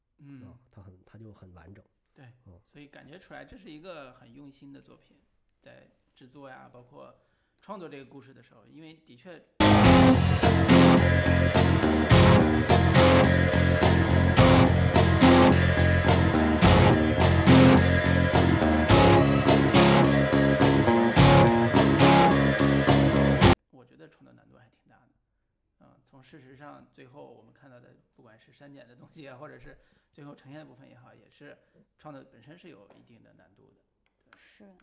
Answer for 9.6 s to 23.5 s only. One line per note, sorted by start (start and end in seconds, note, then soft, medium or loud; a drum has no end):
9.60 9.84 G#1 medium
9.60 9.83 G#2 loud
9.60 9.84 D#3 medium
9.60 9.84 G#3 loud
9.71 floor tom loud
9.83 10.04 F1 medium
9.83 10.07 F2 loud
9.83 10.07 C3 loud
9.83 10.07 F3 medium
9.83 10.07 G#3 loud
9.83 10.08 C4 loud
9.83 kick loud
9.83 crash loud
10.13 10.32 F1 medium
10.13 ride medium
10.42 10.62 F1 loud
10.42 snare loud
10.42 ride loud
10.69 10.89 F1 medium
10.69 10.92 F2 medium
10.69 10.92 C3 medium
10.69 10.93 F3 loud
10.69 10.93 G#3 medium
10.69 10.93 C4 medium
10.69 ride medium
10.97 11.17 F1 medium
10.97 ride loud
11.26 11.45 F1 medium
11.26 ride medium
11.54 11.74 F1 medium
11.54 snare loud
11.54 ride medium
11.83 12.02 D#2 medium
11.83 ride medium
12.10 12.31 F1 medium
12.10 12.33 F2 medium
12.10 12.34 C3 loud
12.10 12.34 F3 loud
12.10 12.34 G#3 loud
12.10 12.34 C4 loud
12.10 kick loud
12.10 ride medium
12.39 12.59 D#2 medium
12.39 ride medium
12.69 12.88 F1 loud
12.69 snare loud
12.69 ride medium
12.94 13.17 F1 medium
12.94 13.18 F2 loud
12.94 13.18 C3 loud
12.94 13.19 F3 medium
12.94 13.19 G#3 loud
12.94 13.19 C4 loud
12.94 ride medium
13.24 13.44 F1 medium
13.24 ride loud
13.53 13.73 F1 medium
13.53 ride medium
13.81 14.01 F1 medium
13.81 snare loud
13.81 ride loud
14.09 14.29 F1 medium
14.09 ride medium
14.37 14.57 F1 loud
14.37 14.61 F2 medium
14.37 14.60 C3 loud
14.37 14.61 F3 loud
14.37 14.61 G#3 loud
14.37 14.62 C4 loud
14.37 kick loud
14.37 ride loud
14.65 14.85 F1 medium
14.65 ride medium
14.94 15.14 F1 loud
14.94 snare loud
14.94 ride loud
15.21 15.42 F1 medium
15.21 15.45 F2 loud
15.21 15.45 C3 medium
15.21 15.46 F3 loud
15.21 15.46 G#3 loud
15.21 15.46 C4 loud
15.21 ride medium
15.49 15.69 F1 medium
15.49 ride loud
15.77 15.97 F1 medium
15.77 ride medium
16.05 16.25 F1 medium
16.05 snare loud
16.05 ride medium
16.34 16.54 D#2 medium
16.34 ride medium
16.63 16.84 F1 loud
16.63 16.86 F2 loud
16.63 16.87 C3 loud
16.63 16.87 F3 loud
16.63 16.87 G#3 loud
16.63 16.88 C4 loud
16.63 kick loud
16.63 ride medium
16.89 17.10 D#2 loud
16.89 ride medium
17.18 17.38 F1 loud
17.18 snare loud
17.18 ride loud
17.47 17.67 F1 medium
17.47 17.71 F2 loud
17.47 17.71 C3 medium
17.47 17.72 F3 loud
17.47 17.72 G#3 medium
17.47 17.72 C4 loud
17.47 ride medium
17.75 17.95 F1 loud
17.75 ride loud
18.04 18.24 F1 medium
18.04 ride medium
18.33 18.53 F1 medium
18.33 snare loud
18.33 ride loud
18.61 18.81 D#2 medium
18.61 ride medium
18.89 19.10 C#2 medium
18.89 19.13 C#3 loud
18.89 19.13 F3 loud
18.89 19.14 G#3 loud
18.89 19.14 C#4 loud
18.89 kick loud
18.89 crash loud
19.17 19.38 C#2 medium
19.17 ride medium
19.45 19.66 C#2 medium
19.45 snare loud
19.45 ride loud
19.74 19.94 C#2 medium
19.74 19.98 C#3 loud
19.74 19.98 F3 loud
19.74 19.99 G#3 medium
19.74 19.99 C#4 loud
19.74 ride medium
20.02 20.22 C#2 medium
20.02 ride loud
20.32 20.52 C#2 medium
20.32 ride medium
20.60 20.79 C#2 medium
20.60 snare loud
20.60 ride medium
20.87 21.07 A#2 medium
20.87 ride medium
21.17 21.37 C#2 medium
21.17 21.39 C#3 loud
21.17 21.40 F3 loud
21.17 21.40 G#3 medium
21.17 21.40 C#4 loud
21.17 kick loud
21.17 ride medium
21.45 21.64 A#2 medium
21.45 ride medium
21.74 21.93 C#2 medium
21.74 snare loud
21.74 ride medium
22.00 22.21 C#2 medium
22.00 22.23 C#3 loud
22.00 22.24 F3 loud
22.00 22.24 G#3 loud
22.00 22.25 C#4 loud
22.00 ride medium
22.30 22.49 C#2 medium
22.30 ride loud
22.59 22.79 C#2 medium
22.59 ride medium
22.87 23.06 C#2 medium
22.87 snare loud
22.87 ride medium
23.13 23.33 C#2 medium
23.13 ride medium
23.41 23.53 F1 loud
23.41 23.53 F2 loud
23.41 23.53 C3 loud
23.41 23.53 F3 loud
23.41 23.53 G#3 loud
23.41 23.53 C4 loud
23.41 kick loud
23.41 ride loud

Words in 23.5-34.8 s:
我觉得创作难度还挺大的。嗯，从事实上最后我们看到的，不管是删减的东西啊，或者是最后呈现的部分也好，也是创作本身是有一定的难度的。是，